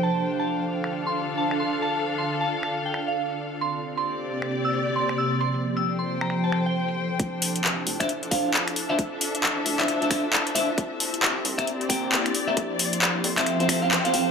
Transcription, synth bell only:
X:1
M:4/4
L:1/16
Q:"Swing 16ths" 1/4=134
K:Dm
V:1 name="Synth bell"
a2 z a2 z4 c'2 z a z c' z | a2 z c' z a z a z g z f4 z | c'2 z c'2 z4 e'2 z c' z e' z | c'2 z e' z c' z b z a z g4 z |
z16 | z16 | z16 | z16 |]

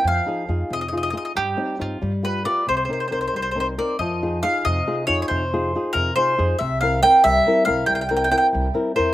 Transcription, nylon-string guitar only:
X:1
M:6/8
L:1/8
Q:3/8=92
K:Cm
V:1 name="Nylon-string guitar"
F, [EFA] [EFA] C, [EFA] [EFA] | G, [CEG] [CEG] G, [FG=B] [FGB] | C, [CEB] [CEB] G, [CEB] [CEB] | [K:Fm] F, [EFA] [EFA] C, [EFA] [EFA] |
C, [EFA] [EFA] C, [EFA] [EFA] | C, [C=EB] [CEB] G, [CEB] [CEB] | G, [C=EB] [CEB] G, [CEB] [CEB] |]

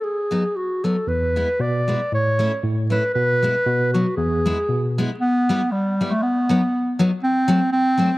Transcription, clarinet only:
X:1
M:2/4
L:1/16
Q:"Swing" 1/4=117
K:E
V:1 name="Clarinet"
G4 F2 A2 | B4 =d4 | c4 z2 B2 | B6 F2 |
G6 z2 | [K:Em] B,4 G,3 A, | B,6 z2 | C4 C4 |]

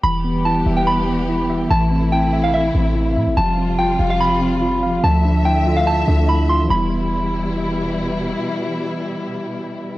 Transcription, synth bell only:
X:1
M:4/4
L:1/16
Q:1/4=144
K:Ephr
V:1 name="Synth bell"
b4 a3 g b8 | a4 g3 f e8 | a4 g3 f b8 | a4 g3 f a4 b2 c'2 |
b12 z4 | z16 |]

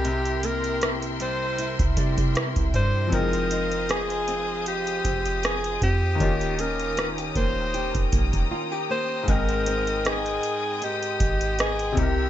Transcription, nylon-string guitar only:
X:1
M:4/4
L:1/16
Q:"Swing 16ths" 1/4=78
K:Ab
V:1 name="Nylon-string guitar"
C,2 B,2 =E2 G,2 E2 G,2 E2 G,2 | F,2 E2 A2 C4 C4 C2 | E,2 D2 F G B,2 G2 B,2 F G B,2 | A,,2 C2 E4 E4 E2 C,2 |]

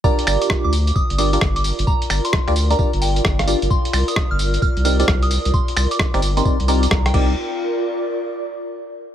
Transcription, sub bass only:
X:1
M:4/4
L:1/16
Q:"Swing 16ths" 1/4=131
K:Gphr
V:1 name="Sub bass" clef=bass
z2 G,,, z2 D,,3 z G,,,3 G,,,3 G,,, | z2 G,,, z2 D,,3 z G,,,3 G,,,3 G,,, | z2 C,, z2 G,,,3 z C,,3 C,,3 C,, | z2 C,, z2 G,,,3 z C,,3 C,,2 C,,2 |
z16 |]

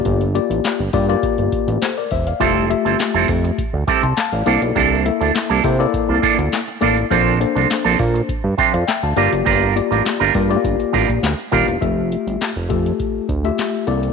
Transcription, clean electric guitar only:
X:1
M:4/4
L:1/16
Q:1/4=102
K:F
V:1 name="Clean electric guitar"
z16 | [G,CEA]2 z [G,CEA] z [G,CEA] z4 [G,CEA] z3 [B,DEA] z | [B,DEA]2 z [B,DEA] z [B,DEA] z3 [B,DEA] [B,DEA] z3 [B,DEA] z | [F,CDA]2 z [F,CDA] z [F,CDA] z4 [F,CDA] z3 [G,DFB] z |
[G,DFB]2 z [G,DFB] z [G,DFB] z4 [G,DFB] z3 [G,DFB] z | z16 |]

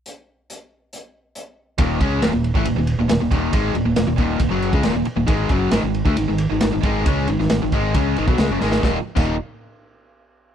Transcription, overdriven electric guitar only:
X:1
M:4/4
L:1/16
Q:1/4=136
K:Ab
V:1 name="Overdriven electric guitar" clef=bass
z16 | [E,,B,,E,]2 [D,A,D]2 [E,,B,,] [E,,B,,]2 [=A,,_F,] [E,,B,,] [E,,B,,]2 [E,,B,,] [E,,B,,] [E,,B,,] [E,,B,,E,]2 | [A,,E,A,]2 [E,,B,,] [E,,B,,] [E,,B,,] [E,,B,,] [E,,B,,E,]2 [E,,B,,] [_G,,D,_G,]2 [D,A,] [E,,B,,] [E,,B,,] z [E,,B,,] | [A,,E,A,]2 [_G,,D,_G,]2 [A,,E,] [A,,E,]2 [=D,=A,] [_A,,E,] [A,,E,]2 [A,,E,] [A,,E,] [A,,E,] [A,,E,_A,]2 |
[D,A,D]2 [A,,E,] [A,,E,] [A,,E,] [A,,E,] [A,,E,A,]2 [D,A,D]2 [A,,E,] [_C,_G,] [D,A,] [_G,,D,] [A,,E,A,]2 | [E,,B,,E,G,B,E] z2 [E,,B,,E,G,B,E]2 z8 z3 |]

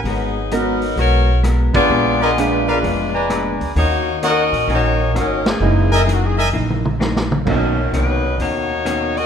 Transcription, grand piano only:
X:1
M:4/4
L:1/8
Q:"Swing" 1/4=129
K:G#m
V:1 name="Grand piano"
z2 [B,DFA] z4 [B,=D^EB]- | [B,=D^EB]2 [B,DEG]3 z3 | z8 | [G,A,DE] z6 z |
[F,A,CD] z6 z |]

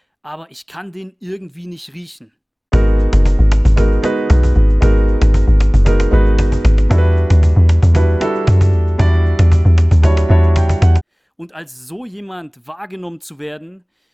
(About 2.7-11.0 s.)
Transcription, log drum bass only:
X:1
M:4/4
L:1/16
Q:1/4=115
K:G#m
V:1 name="Log drum bass" clef=bass
G,,,3 F,,,2 G,,,2 G,,,3 z2 B,,,2 G,,,2 | G,,,3 G,,,2 G,,,2 F,,,3 G,,,4 G,,,2 | E,,3 D,,2 E,,2 E,,3 z2 F,,2 E,,2 | E,,3 E,,2 E,,2 D,,3 E,,4 E,,2 |]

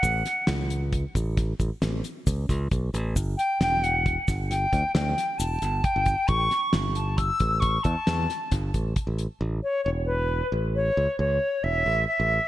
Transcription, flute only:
X:1
M:7/4
L:1/8
Q:1/4=134
K:Amix
V:1 name="Flute"
f2 z12 | z g g f2 z g2 g2 a2 g2 | c'2 z a e'2 c' a3 z4 | z c c B2 z c2 c2 e2 e2 |]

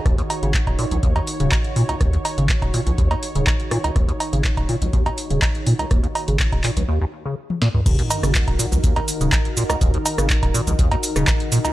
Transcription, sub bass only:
X:1
M:4/4
L:1/16
Q:1/4=123
K:Ebm
V:1 name="Sub bass" clef=bass
E,,, z2 A,,, z E,,, z B,,, z3 E,,, z4 | E,,, z2 A,,, z E,,, z B,,, z3 E,,, z4 | E,,, z2 A,,, z E,,, z B,,, z3 E,,, z4 | E,,, z2 A,,, z E,,, z B,,, z8 |
E,,, z2 A,,, z E,,, z B,,, z3 E,,, z4 | E,,, z2 A,,, z E,,, z B,,, z3 E,,, z4 |]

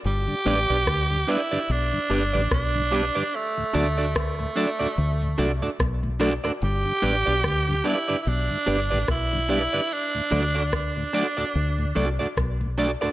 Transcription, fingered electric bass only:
X:1
M:4/4
L:1/16
Q:"Swing 16ths" 1/4=73
K:G
V:1 name="Fingered electric bass" clef=bass
G,,, z A,,, B,,, D,,2 z2 B,,, z G,,, A,,, B,,,3 z | z2 D,,4 z2 D,,2 C,, z B,,,3 z | G,,, z A,,, B,,, D,,2 z2 B,,, z G,,, A,,, B,,,3 z | z2 D,,4 z2 D,,2 C,, z B,,,3 z |]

